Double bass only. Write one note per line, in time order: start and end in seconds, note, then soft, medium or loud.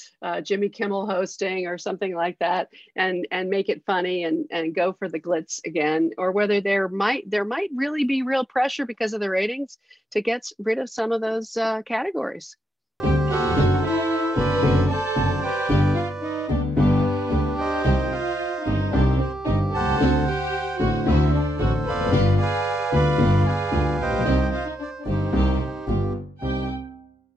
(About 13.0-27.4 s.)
13.04 13.26 D2 medium
13.57 13.79 F#1 medium
14.37 14.59 F#1 medium
14.64 14.86 F#1 loud
15.17 15.39 F#1 medium
15.70 15.92 G1 medium
16.50 16.72 D2 medium
16.77 16.99 G1 loud
17.31 17.54 D2 medium
17.85 18.08 C2 medium
18.66 18.89 G1 medium
18.93 19.16 C2 loud
19.47 19.69 G1 medium
19.74 20.00 C2 medium
20.00 20.23 D2 medium
20.80 21.03 A1 medium
21.07 21.29 D2 loud
21.60 21.83 A1 medium
21.87 22.13 F1 medium
22.14 22.36 G1 medium
22.93 23.15 D2 medium
23.20 23.42 G1 loud
23.73 23.95 D2 medium
24.00 24.25 A#1 medium
24.26 24.48 C2 medium
25.06 25.29 G1 medium
25.33 25.56 C2 loud
25.88 26.11 G1 medium
26.42 26.65 C2 medium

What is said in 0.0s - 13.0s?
uh, Jimmy Kimmel hosting or something like that, and and make it funny and and go for the glitz again, or whether there might there might really be real pressure because of the ratings to get rid of some of those uh, categories.